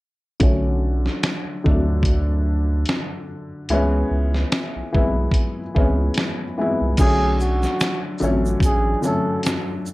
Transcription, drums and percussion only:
0.40 kick, closed hi-hat
1.06 snare
1.23 finger snap, snare, closed hi-hat
1.66 kick
2.03 kick, closed hi-hat
2.86 finger snap, snare, closed hi-hat
3.69 closed hi-hat
4.34 snare
4.52 finger snap, snare, closed hi-hat
4.95 kick
5.32 kick, closed hi-hat
5.76 kick
6.14 finger snap, snare, closed hi-hat
6.97 kick, closed hi-hat, crash, shaker
7.40 shaker
7.63 snare, shaker
7.80 finger snap, snare, closed hi-hat, shaker
8.18 shaker
8.22 shaker
8.46 shaker
8.60 kick, closed hi-hat, shaker
9.03 shaker
9.43 finger snap, snare, closed hi-hat, shaker
9.86 shaker

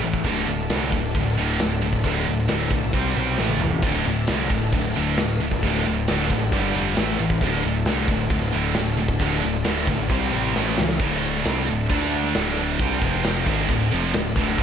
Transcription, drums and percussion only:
0.02 ride
0.14 kick
0.24 kick, ride
0.47 ride
0.59 snare
0.70 snare, ride
0.92 kick, ride
1.15 kick, ride
1.38 ride
1.59 snare, ride
1.82 ride
1.93 kick
2.04 kick, ride
2.26 ride
2.38 snare
2.48 snare, ride
2.71 kick, ride
2.93 kick, ride
3.16 ride
3.38 snare
3.49 high tom
3.59 mid tom
3.71 floor tom
3.82 kick, crash
4.05 ride
4.27 snare, ride
4.50 kick, ride
4.72 kick, ride
4.95 ride
5.17 snare, ride
5.40 ride
5.52 kick
5.63 kick, ride
5.85 ride
6.08 snare, ride
6.30 kick, ride
6.52 kick, ride
6.74 ride
6.97 snare, ride
7.19 ride
7.30 kick
7.41 kick, ride
7.63 ride
7.86 snare, ride
8.08 kick, ride
8.30 kick, ride
8.52 ride
8.74 snare, ride
8.97 ride
9.08 kick
9.19 kick, ride
9.42 ride
9.54 snare
9.64 snare, ride
9.87 kick, ride
10.10 kick, ride
10.33 ride
10.56 snare
10.78 snare
10.89 snare
10.99 kick, crash
11.23 ride
11.35 snare
11.45 snare, ride
11.68 ride
11.90 kick, ride
12.12 ride
12.24 snare
12.34 snare, ride
12.57 ride
12.79 kick, ride
13.02 kick, ride
13.24 snare, ride
13.46 kick, crash
13.69 kick
13.91 ride
14.03 snare
14.14 snare, ride
14.36 kick, ride
14.58 kick, ride

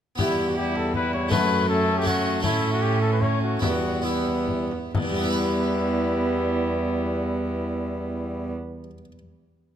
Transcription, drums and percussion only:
0.19 frame drum
0.76 frame drum
0.94 frame drum
1.13 frame drum
1.31 frame drum
1.88 frame drum
2.06 frame drum
2.26 frame drum
2.44 frame drum
3.02 frame drum
3.21 frame drum
3.41 frame drum
3.62 frame drum
4.26 frame drum
4.48 frame drum
4.71 frame drum
4.95 frame drum

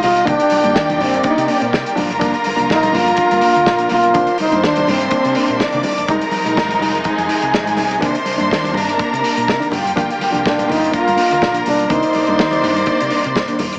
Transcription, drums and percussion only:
0.03 open hi-hat, muted conga, high conga, low conga
0.16 closed hi-hat
0.27 kick, closed hi-hat, muted conga, low conga
0.40 closed hi-hat
0.50 open hi-hat, muted conga, high conga
0.64 closed hi-hat
0.76 kick, snare, muted conga
0.90 closed hi-hat, high conga
1.01 open hi-hat, muted conga, high conga, low conga
1.14 closed hi-hat
1.23 kick, closed hi-hat, muted conga
1.38 closed hi-hat
1.48 open hi-hat
1.62 closed hi-hat
1.73 kick, snare, muted conga
1.86 closed hi-hat
1.97 open hi-hat, muted conga, high conga, low conga
2.11 closed hi-hat
2.21 kick, closed hi-hat, low conga
2.34 closed hi-hat
2.44 open hi-hat, muted conga, high conga
2.58 closed hi-hat
2.70 kick, snare
2.83 closed hi-hat, high conga
2.94 open hi-hat, muted conga, high conga, low conga
3.07 closed hi-hat
3.17 kick, closed hi-hat, muted conga
3.31 closed hi-hat
3.41 open hi-hat
3.55 closed hi-hat
3.66 kick, snare
3.78 closed hi-hat
3.89 open hi-hat, muted conga, high conga, low conga
4.03 closed hi-hat
4.14 kick, closed hi-hat, muted conga, low conga
4.27 closed hi-hat
4.38 open hi-hat, muted conga, high conga
4.52 closed hi-hat
4.64 kick, snare
4.76 closed hi-hat, high conga
4.87 open hi-hat, muted conga, high conga, low conga
5.01 closed hi-hat
5.11 kick, closed hi-hat, muted conga
5.25 closed hi-hat
5.35 open hi-hat, muted conga
5.48 closed hi-hat
5.60 kick, snare, muted conga
5.73 closed hi-hat
5.83 open hi-hat, high conga, low conga
5.98 closed hi-hat
6.08 kick, closed hi-hat, muted conga, low conga
6.21 closed hi-hat
6.31 open hi-hat, muted conga, high conga
6.46 closed hi-hat
6.57 kick, snare, muted conga
6.68 closed hi-hat, high conga
6.79 open hi-hat, high conga, low conga
6.95 closed hi-hat
7.04 kick, closed hi-hat
7.18 closed hi-hat
7.29 open hi-hat
7.42 closed hi-hat
7.53 kick, snare, muted conga
7.67 closed hi-hat
7.77 open hi-hat, muted conga, high conga, low conga
7.91 closed hi-hat
8.01 kick, closed hi-hat, muted conga, low conga
8.15 closed hi-hat
8.25 open hi-hat, high conga
8.40 closed hi-hat
8.50 kick, snare, muted conga
8.64 closed hi-hat, high conga
8.74 open hi-hat, muted conga, high conga, low conga
8.89 closed hi-hat
8.99 kick, closed hi-hat, muted conga
9.14 closed hi-hat
9.24 open hi-hat
9.37 closed hi-hat
9.48 kick, snare
9.62 closed hi-hat
9.72 open hi-hat, muted conga, high conga, low conga
9.87 closed hi-hat
9.96 kick, closed hi-hat, muted conga, low conga
10.10 closed hi-hat
10.21 open hi-hat, muted conga, high conga
10.35 closed hi-hat
10.46 kick, snare, muted conga
10.58 closed hi-hat, high conga
10.69 open hi-hat, high conga, low conga
10.84 closed hi-hat
10.94 kick, closed hi-hat
11.08 closed hi-hat
11.18 open hi-hat, muted conga
11.31 closed hi-hat
11.42 kick, snare
11.54 closed hi-hat
11.66 open hi-hat, high conga, low conga
11.80 closed hi-hat
11.90 kick, closed hi-hat, low conga
12.03 closed hi-hat
12.13 open hi-hat, high conga
12.27 closed hi-hat
12.39 kick, snare, muted conga
12.51 closed hi-hat, high conga
12.62 open hi-hat, high conga, low conga
12.77 closed hi-hat
12.86 kick, closed hi-hat, muted conga
13.00 closed hi-hat
13.10 open hi-hat, muted conga
13.24 closed hi-hat
13.36 kick, snare
13.48 closed hi-hat
13.59 open hi-hat, muted conga, high conga, low conga
13.73 closed hi-hat

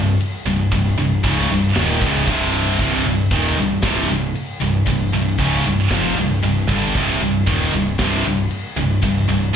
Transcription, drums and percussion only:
0.21 crash
0.72 kick, crash
1.24 kick, crash
1.76 snare, crash
2.02 kick
2.27 kick, crash
2.79 kick, crash
3.31 kick, crash
3.83 kick, snare, crash
4.35 crash
4.87 kick, crash
5.39 kick, crash
5.91 kick, snare, crash
6.43 crash
6.69 kick
6.95 kick, crash
7.47 kick, crash
7.99 kick, snare, crash
8.51 crash
9.02 kick, crash

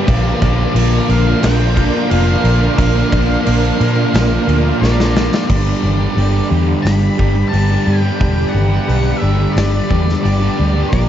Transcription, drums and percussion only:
0.08 kick, crash
0.42 kick, crash
0.76 crash
1.10 crash
1.43 snare, crash
1.77 kick, crash
2.11 crash
2.45 crash
2.78 kick, crash
3.12 kick, crash
3.46 crash
3.81 crash
4.14 snare, crash
4.49 crash
4.84 snare
5.00 snare
5.17 snare
5.34 snare
5.50 kick, crash
6.18 open hi-hat
6.86 snare, open hi-hat
7.19 kick
7.53 open hi-hat
8.21 kick, open hi-hat
8.89 open hi-hat
9.57 snare, open hi-hat
9.91 kick
10.09 snare
10.25 open hi-hat
10.92 kick, open hi-hat

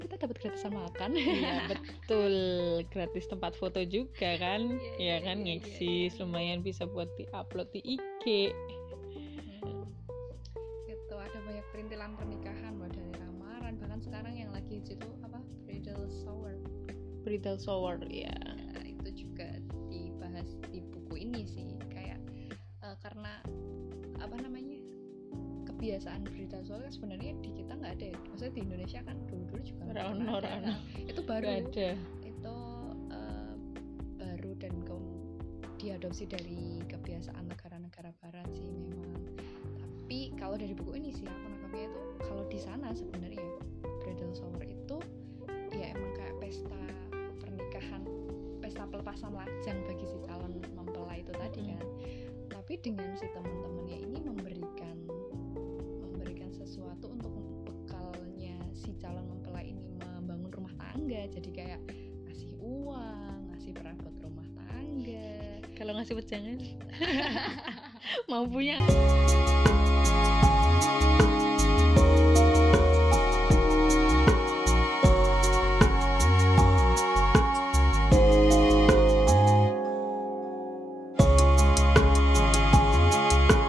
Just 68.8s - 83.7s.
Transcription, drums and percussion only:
68.89 kick, shaker
69.09 shaker
69.28 shaker
69.47 shaker
69.66 kick, cross-stick, shaker
69.86 shaker
70.05 shaker
70.24 shaker
70.43 kick, shaker
70.63 shaker
70.82 shaker
71.01 shaker
71.20 kick, cross-stick, shaker
71.40 shaker
71.59 shaker
71.78 shaker
71.96 kick, shaker
72.17 shaker
72.36 shaker
72.55 shaker
72.73 kick, cross-stick, shaker
72.93 shaker
73.13 shaker
73.32 shaker
73.50 kick, shaker
73.71 shaker
73.90 shaker
74.09 shaker
74.27 kick, cross-stick, shaker
74.48 shaker
74.67 shaker
75.04 kick, shaker
75.24 shaker
75.43 shaker
75.53 shaker
75.81 kick, cross-stick, shaker
76.01 shaker
76.20 shaker
76.39 shaker
76.58 kick, shaker
76.78 shaker
76.97 shaker
77.16 shaker
77.35 kick, cross-stick, shaker
77.55 shaker
77.74 shaker
77.93 shaker
78.12 kick, shaker
78.32 shaker
78.51 shaker
78.70 shaker
78.89 kick, cross-stick, shaker
79.09 shaker
79.28 shaker
79.47 shaker
81.20 kick, shaker
81.39 closed hi-hat, shaker
81.58 shaker
81.77 closed hi-hat, shaker
81.96 kick, cross-stick, shaker
82.15 closed hi-hat, shaker
82.35 shaker
82.54 closed hi-hat, shaker
82.73 kick, shaker
82.93 shaker
83.12 shaker
83.30 closed hi-hat, shaker
83.49 kick, cross-stick, shaker

